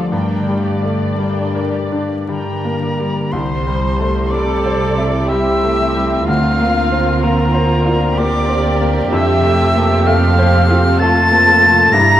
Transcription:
0.00 0.17 D3 soft
0.00 0.15 F3 soft
0.00 0.16 F3 soft
0.00 0.14 G3 soft
0.00 0.10 A3 medium
0.00 0.15 D4 soft
0.00 0.89 D4 soft
0.00 0.11 F4 soft
0.00 0.16 F4 soft
0.00 0.11 A4 soft
0.00 0.14 A4 soft
0.00 0.16 A4 soft
0.00 0.11 D5 medium
0.00 0.12 F5 soft
0.11 3.37 G2 soft
0.11 3.29 G2 soft
0.11 1.04 G2 soft
0.11 1.18 A3 medium
0.11 0.60 D4 soft
0.11 0.60 A#4 soft
0.11 2.82 D5 soft
0.11 0.60 G5 soft
0.39 2.27 D3 soft
0.49 1.04 G3 soft
0.63 2.54 G3 soft
0.63 1.17 G4 soft
0.63 1.17 D5 soft
0.83 1.18 A3 soft
0.90 1.42 D4 soft
1.16 2.15 G2 soft
1.16 2.28 G3 soft
1.16 1.77 G3 soft
1.16 1.72 D4 soft
1.16 1.72 A#4 soft
1.16 1.71 A#4 soft
1.16 1.73 G5 soft
1.44 2.01 D4 soft
1.55 2.14 A#4 soft
1.72 2.28 G4 soft
1.72 3.37 A#4 soft
1.72 2.29 D5 soft
1.92 2.50 D4 soft
2.02 3.38 D4 soft
2.28 3.21 G2 soft
2.28 2.81 D3 soft
2.28 2.85 G3 soft
2.28 2.78 D4 soft
2.28 3.29 A#4 soft
2.28 2.78 G5 soft
2.28 3.33 A#5 medium
2.55 3.07 G3 soft
2.65 3.00 A#3 soft
2.81 3.37 D3 soft
2.81 3.33 G4 soft
2.81 3.34 D5 soft
3.00 3.33 G3 soft
3.08 3.82 G3 soft
3.32 6.23 C2 soft
3.32 6.32 C3 soft
3.32 9.09 C4 soft
3.32 6.24 G4 soft
3.32 4.32 C5 medium
3.32 4.31 C5 medium
3.32 4.33 C6 medium
3.58 6.03 C4 soft
3.67 4.19 G3 soft
3.83 5.79 G3 soft
3.99 4.32 A3 soft
4.08 6.32 E4 soft
4.31 4.84 G3 soft
4.31 5.25 A4 medium
4.31 5.54 C5 soft
4.31 5.29 D5 medium
4.31 5.30 D5 medium
4.31 5.30 D6 medium
4.56 5.29 G4 soft
4.66 5.17 C5 soft
4.81 6.32 E5 soft
4.98 5.49 E4 soft
5.07 7.95 C6 soft
5.29 5.83 G3 soft
5.29 6.28 G4 soft
5.29 6.32 G4 soft
5.29 6.28 E5 medium
5.29 6.27 E6 medium
5.55 7.24 C5 soft
5.63 5.96 A3 soft
5.80 6.32 G3 soft
5.96 6.28 G3 soft
6.04 9.94 C4 soft
6.27 9.08 D2 medium
6.27 9.17 D3 medium
6.27 8.14 F4 medium
6.27 9.09 A#4 soft
6.27 7.21 F5 medium
6.27 7.24 F6 medium
6.54 8.90 D4 soft
6.59 7.10 A#3 soft
6.77 8.66 A#3 soft
6.92 7.23 C4 soft
7.01 9.84 F4 soft
7.22 7.74 A#3 soft
7.22 8.18 A#4 medium
7.22 8.43 C5 soft
7.22 8.20 A#5 medium
7.48 8.18 A#4 soft
7.54 8.05 C5 soft
7.73 11.63 D5 soft
7.86 8.37 F4 soft
7.96 10.79 C6 soft
8.18 8.68 A#3 soft
8.18 11.01 G4 medium
8.18 9.17 A#4 soft
8.18 9.12 D5 medium
8.18 9.13 D5 medium
8.18 8.85 D6 medium
8.44 10.07 C5 soft
8.49 8.81 C4 soft
8.68 9.17 A#3 soft
8.81 9.12 A#3 soft
8.91 9.17 D4 soft
9.12 11.90 F2 medium
9.12 11.98 F2 medium
9.12 11.90 C4 medium
9.12 11.94 A4 medium
9.12 10.05 E5 medium
9.12 10.09 E5 medium
9.12 10.08 E6 medium
9.39 11.70 C3 soft
9.43 9.94 A3 soft
9.75 10.07 A#3 soft
9.85 11.99 F4 soft
10.06 10.58 A3 soft
10.06 11.24 C5 medium
10.06 11.00 F5 medium
10.06 11.02 F5 medium
10.06 11.01 F6 medium
10.32 11.01 A4 soft
10.39 10.89 C5 soft
10.55 11.98 F5 medium
10.70 11.20 F4 soft
10.80 11.98 C6 soft
10.99 11.51 A3 medium
10.99 11.92 F4 medium
10.99 11.98 A4 soft
10.99 11.92 A5 medium
10.99 11.94 A6 loud
11.04 11.95 A5 medium
11.26 11.98 C5 medium
11.32 11.63 A#3 soft
11.49 11.98 A3 medium
11.62 11.93 A3 soft
11.71 11.98 C3 soft
11.93 12.19 G2 medium
11.93 12.19 G3 medium
11.93 12.19 E4 medium
11.93 12.19 G4 medium
11.93 12.19 A#5 medium
11.93 12.19 A#5 loud
11.93 12.19 A#6 loud

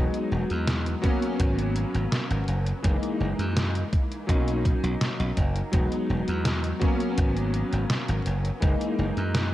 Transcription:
0.00 0.95 F#3 medium
0.00 0.96 G#3 medium
0.00 0.96 B3 medium
0.00 0.97 D#4 medium
0.14 closed hi-hat soft
0.32 0.43 E1 medium
0.50 0.94 E2 medium
0.50 closed hi-hat soft
0.67 snare loud
0.67 closed hi-hat medium
0.86 closed hi-hat soft
1.02 2.76 F#3 medium
1.02 2.77 A#3 medium
1.02 2.77 B3 medium
1.02 2.78 C#4 loud
1.02 kick medium
1.02 closed hi-hat medium
1.22 closed hi-hat soft
1.40 1.84 G#1 medium
1.40 kick loud
1.40 closed hi-hat medium
1.59 closed hi-hat soft
1.76 closed hi-hat medium
1.95 2.06 G#1 medium
1.95 closed hi-hat soft
2.12 snare loud
2.12 closed hi-hat medium
2.30 2.42 G#1 medium
2.30 closed hi-hat soft
2.48 2.72 F#1 medium
2.48 closed hi-hat medium
2.67 closed hi-hat soft
2.83 2.96 F#1 medium
2.83 4.21 E3 medium
2.83 4.21 G#3 medium
2.83 4.22 A#3 medium
2.83 4.23 D#4 medium
2.83 kick loud
2.83 closed hi-hat medium
3.03 closed hi-hat soft
3.20 3.32 F#1 medium
3.39 3.82 F#2 medium
3.39 closed hi-hat soft
3.57 snare loud
3.57 closed hi-hat medium
3.75 closed hi-hat soft
3.93 kick loud
3.93 closed hi-hat medium
4.12 closed hi-hat soft
4.27 4.73 B1 medium
4.27 5.65 F#3 medium
4.27 5.66 A#3 medium
4.27 5.66 C#4 medium
4.27 5.67 D#4 medium
4.27 kick loud
4.27 closed hi-hat medium
4.48 closed hi-hat soft
4.65 kick loud
4.65 closed hi-hat medium
4.83 4.95 B1 medium
4.83 closed hi-hat soft
5.01 snare loud
5.01 closed hi-hat medium
5.20 5.31 B1 medium
5.20 closed hi-hat soft
5.37 5.61 F#1 medium
5.37 kick medium
5.37 closed hi-hat medium
5.56 closed hi-hat soft
5.72 5.85 E1 loud
5.72 6.74 F#3 medium
5.72 6.74 G#3 medium
5.72 6.75 B3 medium
5.72 6.75 D#4 medium
5.72 kick loud
5.72 closed hi-hat medium
5.92 closed hi-hat soft
6.10 6.21 E1 medium
6.28 6.72 E2 medium
6.28 closed hi-hat soft
6.45 snare loud
6.45 closed hi-hat medium
6.64 closed hi-hat soft
6.80 8.54 F#3 medium
6.80 8.55 A#3 medium
6.80 8.55 B3 medium
6.80 8.56 C#4 loud
6.80 kick loud
6.80 closed hi-hat medium
7.00 closed hi-hat soft
7.18 7.62 G#1 medium
7.18 kick loud
7.18 closed hi-hat medium
7.37 closed hi-hat soft
7.54 closed hi-hat medium
7.73 7.84 G#1 medium
7.73 closed hi-hat soft
7.90 snare loud
7.90 closed hi-hat medium
8.08 8.20 G#1 medium
8.08 closed hi-hat soft
8.26 8.50 F#1 medium
8.26 closed hi-hat medium
8.45 closed hi-hat soft
8.60 8.74 F#1 loud
8.60 9.54 E3 medium
8.60 9.54 G#3 medium
8.60 9.54 A#3 medium
8.60 9.54 D#4 medium
8.60 kick loud
8.60 closed hi-hat medium
8.81 closed hi-hat soft
8.99 9.11 F#1 medium
9.17 9.54 F#2 medium
9.17 closed hi-hat soft
9.35 snare loud
9.35 closed hi-hat medium

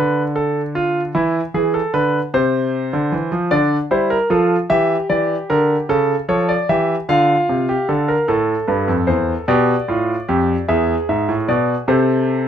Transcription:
0.00 1.11 D3 medium
0.00 0.21 B4 medium
0.36 0.60 A4 medium
0.75 1.00 F4 medium
1.15 1.39 E3 medium
1.15 1.39 E4 medium
1.54 1.79 E3 medium
1.54 1.73 G#4 medium
1.74 1.93 A4 medium
1.94 2.18 D3 medium
1.94 2.18 B4 medium
2.34 2.91 C3 medium
2.34 3.48 C5 medium
2.93 3.12 D3 medium
3.12 3.31 E3 medium
3.32 3.51 F3 medium
3.51 3.76 D3 medium
3.51 3.76 D4 medium
3.51 3.76 D5 medium
3.91 4.15 G3 medium
3.91 4.15 E4 medium
3.91 4.10 C5 medium
4.10 4.30 A#4 medium
4.30 4.55 F3 medium
4.30 4.55 F4 medium
4.30 4.55 A4 medium
4.70 4.95 E3 medium
4.70 5.86 G4 medium
4.70 4.95 E5 medium
5.10 5.34 E3 medium
5.10 5.34 D5 medium
5.50 5.75 D3 medium
5.50 5.74 A#4 medium
5.89 6.14 C#3 medium
5.89 6.14 A4 medium
6.28 6.53 F3 medium
6.28 6.53 A4 medium
6.28 6.48 C#5 medium
6.49 6.68 D5 medium
6.69 6.94 E3 medium
6.69 6.94 G4 medium
6.69 6.94 E5 medium
7.09 7.34 D3 medium
7.09 7.67 F4 medium
7.09 8.25 F5 medium
7.49 7.74 C3 medium
7.69 7.88 G4 medium
7.89 8.14 D3 medium
7.89 8.08 A4 medium
8.08 8.28 A#4 medium
8.28 8.53 A2 medium
8.28 9.45 A4 medium
8.68 8.88 G2 medium
8.68 8.93 B4 medium
8.88 9.08 F2 medium
9.07 9.33 E2 medium
9.07 9.33 C5 medium
9.48 9.73 B2 medium
9.48 9.73 G4 medium
9.48 10.65 D5 medium
9.88 10.14 A2 medium
9.88 10.13 F4 medium
10.28 10.54 F2 medium
10.28 10.54 G4 medium
10.68 10.94 E2 medium
10.68 11.85 G#4 medium
10.68 10.94 E5 medium
11.09 11.29 G#2 medium
11.09 11.34 E5 medium
11.29 11.48 A2 medium
11.48 11.74 B2 medium
11.48 11.73 D5 medium
11.88 12.48 C3 medium
11.88 12.48 A4 medium
11.88 12.47 C5 medium

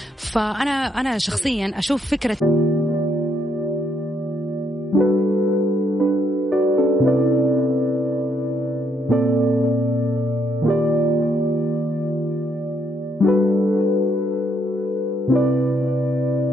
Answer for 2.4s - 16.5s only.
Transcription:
2.40 4.90 D#3 medium
2.40 4.91 A#3 medium
2.40 4.92 F4 medium
2.40 4.93 G4 medium
2.40 4.94 D5 medium
4.93 6.97 G3 medium
4.93 5.97 D4 medium
4.93 5.98 F#4 medium
4.98 5.99 A4 medium
4.98 5.99 B4 medium
6.00 6.49 D4 medium
6.00 6.49 B4 medium
6.52 6.77 F#4 medium
6.52 6.76 D5 medium
6.78 7.27 C#4 medium
6.78 7.27 A4 medium
7.00 9.04 C3 medium
7.00 9.05 C4 medium
7.00 9.06 E4 medium
7.06 9.07 B4 medium
7.06 9.08 D5 medium
9.08 10.64 A#2 medium
9.08 10.62 A#3 medium
9.08 10.65 C4 medium
9.08 10.66 A4 medium
9.08 10.66 D5 medium
10.62 13.18 D#3 medium
10.62 13.19 A#3 medium
10.62 13.20 F4 medium
10.68 13.21 G4 medium
10.68 13.22 D5 medium
13.20 15.25 G3 medium
13.20 15.26 D4 medium
13.20 15.27 F#4 medium
13.26 15.28 A4 medium
13.26 15.29 B4 medium
15.28 16.52 C3 medium
15.28 16.52 C4 medium
15.28 16.52 E4 medium
15.33 16.52 B4 medium
15.33 16.52 D5 medium

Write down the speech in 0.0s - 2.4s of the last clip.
فأنا أنا شخصيا أشوف فكرة